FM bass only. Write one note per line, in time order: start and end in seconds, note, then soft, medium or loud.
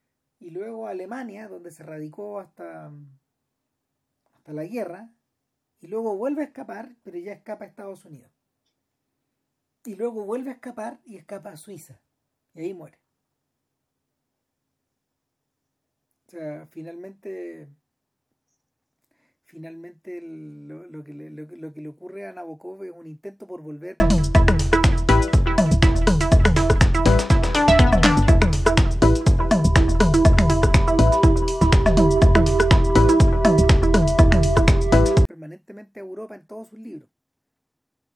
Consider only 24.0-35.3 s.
24.00 24.31 E1 loud
24.35 24.93 E1 loud
25.09 25.19 A1 medium
25.71 25.97 D1 medium
25.96 26.28 E1 medium
26.32 26.90 E1 loud
27.05 27.16 A1 medium
27.68 27.94 D1 medium
27.93 28.11 E1 medium
28.17 28.26 G1 medium
28.28 28.86 E1 loud
29.02 29.13 A1 medium
29.65 29.91 D1 medium
29.89 30.21 E1 loud
30.25 30.83 E1 loud
30.99 31.09 A1 medium
31.61 31.88 D1 medium
31.86 32.18 E1 loud
32.22 32.80 E1 loud
32.96 33.06 A1 medium
33.58 33.84 D1 medium
33.83 34.15 E1 loud
34.19 34.77 E1 loud
34.92 35.03 A1 medium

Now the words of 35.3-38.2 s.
permanentemente a Europa en todos sus libros.